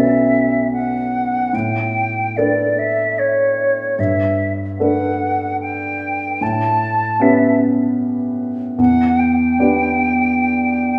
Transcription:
Already playing: B1 A3 C#4 F#4 B4 E5
0.72 F#5
1.53 A2 G5
2.37 A3 D4 A4 B4 D5
2.78 E5
3.18 C#5
3.99 G2 E5
4.78 A3 D4 A4 B4 F#5
5.61 G5
6.41 A2 A5
7.20 B3 C#4 G4 B4 E5
8.78 E2 F#5
9.19 G5
9.59 B3 D4 G4 B4

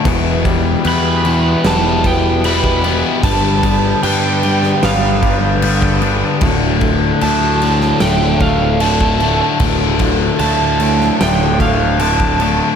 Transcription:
0.05 E1 E2 B2 E3 B3 G4 B4, kick, crash
0.44 G3, kick, crash
0.84 E2 B2 E3 B3, crash
0.88 B5
1.24 E2 B2 E3, crash
1.64 E1 E2 B2 E3 G3 A5, snare, crash
2.04 B3 G5, kick, crash
2.44 E2 B2 E3 G3 B5, crash
2.64 kick
2.84 E2 B2 E3 B3, crash
3.20 G1 G2 D3 B3 A5, kick, crash
3.24 G2 D3 G3
3.63 B3, kick, crash
4.03 G2 D3 G3 D4 G5, crash
4.43 G2 D3 G3, crash
4.63 snare
4.83 G1 G2 D3 G3 B3 F5, snare, crash
5.22 D4, kick, crash
5.62 G2 D3 G3 B3, crash
5.82 kick
6.01 G2 D3 G3 D4, crash
6.41 D1 D2 A2 D3 A3 F4 A4, kick, crash
6.81 D3, kick, crash
7.21 D2 A2 D3 A3 A5, crash
7.62 D2 A2 D3, crash
7.81 snare
8.00 D1 D2 A2 D3 G5, snare, crash
8.40 A3 F5, kick, crash
8.80 D2 A2 D3 A5, crash
9.01 kick
9.20 D2 A2 D3 A3, crash
9.60 D1 D2 A2 D3, kick, crash
9.99 D3, kick, crash
10.39 D2 A2 D3 A3 A5, crash
10.80 D2 A2 D3, crash
11.01 snare
11.19 D1 D2 A2 D3 G5, snare, crash
11.60 A3 F5, kick, crash
11.99 D2 A2 D3 A5, crash
12.20 kick
12.40 D2 A2 D3 A3, crash

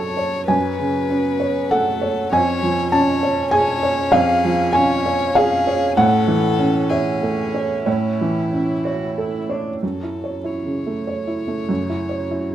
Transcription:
Already playing: F#2 C#3 F#3 C#4 A4 C#5 A5
0.17 C#5
0.48 F#2 B4 G#5
0.79 C#3
1.09 B3 C#4
1.40 C#5
1.70 A3 A4 F#5
2.02 C#5
2.31 F2 C#4 C#5 G#5
2.63 F3
2.92 C#4 C#5 A5
3.23 C#5
3.51 G#4 C#5 G#5
3.83 C#5
4.12 F2 G#4 F5
4.44 F3
4.73 C#4 C#5 G#5
5.06 C#5
5.35 G#4 F5
5.67 C#5
5.96 A2 C#4 A4 F#5
6.28 E3
6.59 C#4
6.90 G#4 C#5 E5
7.23 A3
7.55 C#5
7.86 A2 E4 C#5
8.21 E3
8.52 C#4 E4
8.84 F#4 C#5
9.17 E4 A4
9.49 D4 C#5
9.82 F#2 F#3 A4
10.03 E4
10.24 C#5
10.44 E3 E4 C#5
10.65 C#3
10.87 A3
11.06 C#3 C#5
11.27 E4
11.48 A3
11.69 F#2
11.90 E4
12.09 C#5
12.29 F#3 E4
12.50 C#3

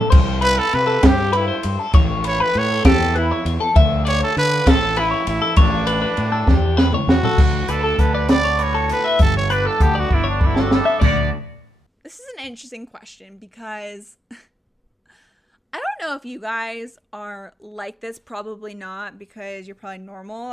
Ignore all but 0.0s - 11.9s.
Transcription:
0.10 C2 C5, kick, ride, crash
0.41 B4, ride
0.56 A4 B4
0.73 C3 B4, ride
0.87 A4
1.03 G2 G4, kick, snare, ride
1.33 E4 B4, ride
1.48 C5
1.63 G2, ride
1.79 A4
1.93 A1 C#5, kick, ride
2.24 B4 C#5, ride
2.40 B4
2.54 A2 C#5, ride
2.71 A4
2.85 E2 G4 A4, kick, snare, ride
3.15 E4 B4, ride
3.31 C#5
3.45 E2, ride
3.60 A4
3.76 D2 E5, kick, ride
4.05 C#5 D5, ride
4.21 A4 C#5
4.37 D3 B4, ride
4.51 B4
4.66 A1 A4, kick, snare, ride
4.96 E4 B4, ride
5.11 C#5
5.27 A1 E4, ride
5.42 A4
5.56 A1 D4 C#5, kick, ride
5.87 B4, ride
6.02 B4
6.17 A2, ride
6.32 A4
6.47 E2 G4, kick, snare
6.77 B4, snare
6.93 C#5, mid tom
7.07 E2 F#4, snare
7.23 A4, floor tom
7.38 D2, kick, crash
7.68 D2 D4 A4 B4, closed hi-hat
7.84 A4
7.98 D2 D3 B3 B4, kick, closed hi-hat
8.15 D5
8.29 D4 B4 D5, snare, closed hi-hat
8.44 C#5
8.59 A2 F#4 B4, closed hi-hat
8.63 C#5
8.74 A4
8.89 B3 B4, closed hi-hat
9.04 E5
9.19 G1 G2 A4, kick, closed hi-hat
9.37 C#5
9.50 D4 B4, closed hi-hat
9.65 A4
9.80 D2 D3 B3 G4, kick, closed hi-hat
9.95 D5
9.99 F#4
10.10 G1 D4 B4, kick
10.14 E4
10.24 C#5
10.30 D4
10.40 D3 B4, kick
10.44 D4 E4
10.55 A4, snare
10.60 F#4
10.71 B3 A4, snare
10.85 E5
11.00 D2 D3 B3 D5, kick, floor tom, splash
11.05 D4 F#4

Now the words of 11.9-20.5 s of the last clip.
This is an interesting question because. I don't know if you guys are like this, probably not, because you're probably normal,